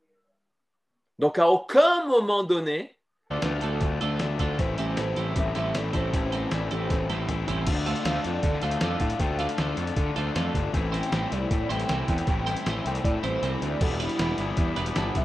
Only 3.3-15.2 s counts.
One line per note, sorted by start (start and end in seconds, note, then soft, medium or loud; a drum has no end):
3.30 3.42 D3 medium
3.30 3.43 A3 soft
3.30 3.43 D4 soft
3.30 3.44 F4 medium
3.30 3.49 A4 medium
3.30 3.44 D5 loud
3.42 3.59 D2 medium
3.42 4.19 D3 medium
3.42 4.02 A3 medium
3.42 4.00 D4 medium
3.42 3.99 F4 medium
3.42 3.62 B4 medium
3.42 snare loud
3.42 closed hi-hat medium
3.61 3.78 D2 medium
3.61 3.88 A3 medium
3.61 3.88 D4 medium
3.61 3.88 F4 medium
3.61 3.88 A4 medium
3.61 3.99 A4 medium
3.61 closed hi-hat medium
3.81 3.98 D2 medium
3.81 kick loud
3.81 closed hi-hat medium
4.00 4.17 D2 medium
4.00 4.20 A3 medium
4.00 4.20 D4 medium
4.00 4.21 F4 medium
4.00 4.26 A4 loud
4.00 closed hi-hat medium
4.19 4.37 D2 medium
4.19 4.58 D3 medium
4.19 4.40 A3 medium
4.19 4.39 D4 medium
4.19 4.37 F4 medium
4.19 snare loud
4.19 closed hi-hat medium
4.39 4.55 D2 medium
4.39 4.60 A3 medium
4.39 4.58 D4 medium
4.39 4.57 F4 medium
4.39 4.59 A4 medium
4.39 kick medium
4.39 snare soft
4.39 closed hi-hat medium
4.58 4.75 A1 medium
4.58 4.96 A2 medium
4.58 4.97 E3 medium
4.58 4.79 A3 medium
4.58 4.78 C4 medium
4.58 4.77 E4 medium
4.58 5.32 C5 loud
4.58 kick medium
4.58 closed hi-hat medium
4.77 4.94 A1 medium
4.77 5.04 G3 medium
4.77 4.97 A3 soft
4.77 4.98 C4 medium
4.77 4.98 E4 medium
4.77 5.03 A4 medium
4.77 closed hi-hat medium
4.96 5.13 A1 medium
4.96 5.74 A2 medium
4.96 5.73 E3 medium
4.96 5.57 A3 medium
4.96 5.55 C4 medium
4.96 5.54 E4 medium
4.96 snare loud
4.96 closed hi-hat medium
5.16 5.32 A1 medium
5.16 5.43 G3 medium
5.16 5.42 C4 medium
5.16 5.42 E4 medium
5.16 5.42 A4 medium
5.16 closed hi-hat medium
5.36 5.52 A1 medium
5.36 5.56 E5 loud
5.36 kick loud
5.36 closed hi-hat loud
5.55 5.71 A1 medium
5.55 5.81 G3 medium
5.55 5.74 A3 medium
5.55 5.74 C4 medium
5.55 5.75 E4 medium
5.55 5.80 A4 loud
5.55 5.79 E5 loud
5.55 closed hi-hat medium
5.74 5.91 A1 medium
5.74 6.12 E3 medium
5.74 5.95 A3 medium
5.74 5.93 C4 medium
5.74 5.92 E4 medium
5.74 5.96 D5 loud
5.74 snare loud
5.74 closed hi-hat medium
5.93 6.10 A1 medium
5.93 6.19 G3 medium
5.93 6.12 A3 medium
5.93 6.13 C4 medium
5.93 6.13 E4 medium
5.93 6.19 A4 medium
5.93 6.56 C5 medium
5.93 kick medium
5.93 closed hi-hat medium
6.12 6.45 A1 medium
6.12 6.49 A2 medium
6.12 6.50 E3 medium
6.12 6.33 A3 medium
6.12 6.32 C4 medium
6.12 6.30 E4 loud
6.12 kick loud
6.12 closed hi-hat medium
6.32 6.58 G3 medium
6.32 6.51 A3 medium
6.32 6.51 C4 medium
6.32 6.52 E4 medium
6.32 6.57 A4 medium
6.32 closed hi-hat medium
6.50 6.68 A1 medium
6.50 7.28 A2 medium
6.50 7.27 E3 medium
6.50 7.10 A3 loud
6.50 7.09 C4 loud
6.50 7.08 E4 loud
6.50 6.72 D5 medium
6.50 snare loud
6.50 closed hi-hat medium
6.71 6.87 A1 medium
6.71 6.97 G3 medium
6.71 6.96 C4 medium
6.71 6.96 E4 medium
6.71 6.96 A4 medium
6.71 7.08 C5 medium
6.71 closed hi-hat medium
6.90 7.06 A1 medium
6.90 kick loud
6.90 snare medium
6.90 closed hi-hat medium
7.09 7.26 A1 medium
7.09 7.35 G3 medium
7.09 7.28 A3 medium
7.09 7.28 C4 medium
7.09 7.29 E4 medium
7.09 7.34 A4 medium
7.09 closed hi-hat medium
7.09 high tom medium
7.28 7.45 A1 medium
7.28 7.66 E3 medium
7.28 7.49 A3 medium
7.28 7.47 C4 medium
7.28 7.46 E4 medium
7.28 closed hi-hat medium
7.28 mid tom medium
7.47 7.64 A1 medium
7.47 7.68 G3 medium
7.47 7.66 A3 medium
7.47 7.66 C4 medium
7.47 7.66 E4 medium
7.47 7.67 A4 medium
7.47 closed hi-hat medium
7.47 floor tom medium
7.66 7.93 D2 loud
7.66 8.04 D3 medium
7.66 7.88 A3 medium
7.66 7.87 D4 medium
7.66 7.85 F4 loud
7.66 kick loud
7.66 closed hi-hat medium
7.66 crash loud
7.85 8.05 A3 medium
7.85 8.06 D4 medium
7.85 8.06 F4 medium
7.85 8.05 A4 medium
7.85 8.24 F5 medium
7.85 closed hi-hat medium
7.96 closed hi-hat medium
8.04 8.18 D2 medium
8.04 8.80 D3 medium
8.04 8.26 A3 medium
8.04 8.25 D4 medium
8.04 8.23 F4 medium
8.04 8.31 A4 medium
8.04 snare loud
8.04 closed hi-hat medium
8.24 8.38 F2 medium
8.24 8.64 A3 medium
8.24 8.62 D4 medium
8.24 8.61 F4 medium
8.24 8.62 D5 medium
8.24 closed hi-hat medium
8.43 8.57 D3 medium
8.43 kick loud
8.43 closed hi-hat medium
8.53 snare soft
8.62 8.76 D2 medium
8.62 8.82 A3 medium
8.62 8.81 D4 medium
8.62 8.82 F4 medium
8.62 8.82 A4 medium
8.62 9.00 F5 medium
8.62 closed hi-hat medium
8.71 closed hi-hat medium
8.81 8.95 F2 medium
8.81 9.19 D3 medium
8.81 9.20 A3 medium
8.81 9.21 D4 medium
8.81 9.21 F4 medium
8.81 9.08 A4 medium
8.81 snare loud
8.81 closed hi-hat medium
9.00 9.14 A2 loud
9.00 9.20 F5 medium
9.00 kick medium
9.00 closed hi-hat medium
9.10 closed hi-hat medium
9.20 9.46 D2 loud
9.20 9.56 D3 medium
9.20 9.41 A3 medium
9.20 9.39 D4 medium
9.20 9.38 F4 loud
9.20 9.38 G5 medium
9.20 kick loud
9.20 closed hi-hat medium
9.38 9.58 A3 medium
9.38 9.58 D4 medium
9.38 9.58 F4 medium
9.38 9.59 A4 medium
9.38 9.58 F5 medium
9.38 closed hi-hat medium
9.49 closed hi-hat medium
9.57 9.72 D2 medium
9.57 9.96 D3 medium
9.57 9.79 A3 medium
9.57 9.77 D4 medium
9.57 9.76 F4 medium
9.57 9.84 A4 medium
9.57 snare loud
9.57 closed hi-hat medium
9.77 9.91 F2 medium
9.77 10.17 A3 medium
9.77 10.15 D4 medium
9.77 10.14 F4 medium
9.77 closed hi-hat medium
9.87 closed hi-hat medium
9.96 10.10 D3 medium
9.96 kick loud
9.96 closed hi-hat medium
10.16 10.29 D2 loud
10.16 10.35 A3 medium
10.16 10.35 D4 medium
10.16 10.36 F4 medium
10.16 10.35 A4 loud
10.16 closed hi-hat medium
10.35 10.49 F2 loud
10.35 10.72 D3 medium
10.35 10.74 A3 medium
10.35 10.73 D4 medium
10.35 10.73 F4 medium
10.35 10.61 A4 medium
10.35 snare loud
10.35 closed hi-hat medium
10.54 10.67 G1 medium
10.54 kick medium
10.54 closed hi-hat medium
10.73 11.00 A1 loud
10.73 11.11 A2 medium
10.73 11.11 E3 medium
10.73 10.94 A3 medium
10.73 10.93 C4 loud
10.73 10.92 E4 medium
10.73 kick loud
10.73 closed hi-hat medium
10.92 11.10 G3 medium
10.92 11.12 A3 medium
10.92 11.12 C4 medium
10.92 11.13 E4 medium
10.92 11.12 C5 medium
10.92 11.31 G5 medium
10.92 closed hi-hat medium
11.03 closed hi-hat medium
11.11 11.25 A1 medium
11.11 12.27 A2 medium
11.11 11.88 E3 loud
11.11 11.37 G3 medium
11.11 11.31 A3 loud
11.11 11.31 C4 loud
11.11 11.29 E4 loud
11.11 11.37 C5 medium
11.11 snare loud
11.11 closed hi-hat medium
11.30 11.45 C2 medium
11.30 11.70 A3 medium
11.30 11.69 C4 medium
11.30 11.69 E4 medium
11.30 11.69 D5 medium
11.30 closed hi-hat medium
11.51 11.64 A2 medium
11.51 kick loud
11.51 closed hi-hat medium
11.69 11.83 A1 medium
11.69 11.87 G3 medium
11.69 11.88 A3 medium
11.69 11.89 C4 medium
11.69 11.90 E4 medium
11.69 11.88 C5 medium
11.69 12.08 G5 loud
11.69 closed hi-hat medium
11.80 closed hi-hat medium
11.88 12.02 C2 medium
11.88 12.27 E3 medium
11.88 12.14 G3 medium
11.88 12.27 A3 medium
11.88 12.28 C4 medium
11.88 12.29 E4 medium
11.88 12.14 C5 medium
11.88 snare loud
11.88 closed hi-hat medium
12.08 12.21 E2 medium
12.08 12.27 G5 medium
12.08 kick medium
12.08 closed hi-hat medium
12.18 closed hi-hat medium
12.27 12.54 A1 loud
12.27 12.64 A2 loud
12.27 12.66 E3 loud
12.27 12.48 A3 medium
12.27 12.47 C4 loud
12.27 12.46 E4 loud
12.27 12.47 G5 medium
12.27 kick loud
12.27 closed hi-hat medium
12.46 12.64 G3 medium
12.46 12.66 A3 soft
12.46 12.66 C4 medium
12.46 12.67 E4 medium
12.46 12.66 C5 loud
12.46 12.66 G5 medium
12.46 closed hi-hat medium
12.57 closed hi-hat medium
12.66 12.79 A1 medium
12.66 13.04 A2 medium
12.66 13.41 E3 medium
12.66 12.91 G3 medium
12.66 12.85 A3 medium
12.66 12.85 C4 medium
12.66 12.84 E4 medium
12.66 12.91 C5 medium
12.66 snare loud
12.66 closed hi-hat medium
12.85 12.98 C2 medium
12.85 13.24 A3 medium
12.85 13.23 C4 medium
12.85 13.23 E4 medium
12.85 13.04 G5 medium
12.85 closed hi-hat medium
12.95 closed hi-hat medium
13.04 13.17 A2 medium
13.04 13.23 D5 medium
13.04 kick loud
13.04 closed hi-hat medium
13.23 13.36 A1 medium
13.23 13.41 G3 medium
13.23 13.41 A3 medium
13.23 13.42 C4 medium
13.23 13.44 E4 medium
13.23 13.42 C5 medium
13.23 13.61 C5 medium
13.23 closed hi-hat medium
13.42 13.55 C2 medium
13.42 13.80 E3 medium
13.42 13.67 G3 medium
13.42 13.80 A3 medium
13.42 13.80 C4 medium
13.42 13.82 E4 medium
13.42 13.68 C5 medium
13.42 closed hi-hat medium
13.62 13.75 D2 medium
13.62 13.81 D5 medium
13.62 closed hi-hat medium
13.80 14.07 E1 medium
13.80 14.18 E3 medium
13.80 15.25 E3 medium
13.80 14.02 G3 medium
13.80 14.00 B3 medium
13.80 15.25 D4 medium
13.80 13.99 E4 medium
13.80 15.25 G4 medium
13.80 14.00 A4 medium
13.80 15.25 B4 medium
13.80 kick loud
13.80 crash medium
14.00 14.19 G3 medium
14.00 14.20 B3 medium
14.00 14.18 D4 medium
14.00 14.21 E4 medium
14.00 14.75 E4 loud
14.00 14.19 B4 loud
14.00 closed hi-hat medium
14.09 closed hi-hat medium
14.18 14.33 E1 medium
14.18 14.96 E3 medium
14.18 14.41 G3 medium
14.18 14.38 B3 loud
14.18 14.44 D4 medium
14.18 14.38 E4 medium
14.18 14.45 B4 medium
14.18 snare loud
14.18 closed hi-hat medium
14.38 14.51 G1 medium
14.38 14.78 G3 medium
14.38 14.77 B3 medium
14.38 14.76 E4 medium
14.38 closed hi-hat medium
14.57 14.71 E2 medium
14.57 kick loud
14.57 closed hi-hat medium
14.76 14.90 E1 medium
14.76 14.96 G3 medium
14.76 14.97 B3 medium
14.76 14.96 D4 medium
14.76 14.98 E4 medium
14.76 14.96 B4 loud
14.76 closed hi-hat medium
14.86 closed hi-hat medium
14.96 15.10 G1 medium
14.96 15.25 E3 medium
14.96 15.25 G3 medium
14.96 15.25 B3 medium
14.96 15.21 D4 medium
14.96 15.25 E4 medium
14.96 15.22 B4 medium
14.96 15.15 A5 loud
14.96 snare loud
14.96 closed hi-hat medium
15.15 15.25 B1 medium
15.15 15.25 E5 loud
15.15 kick medium
15.15 closed hi-hat medium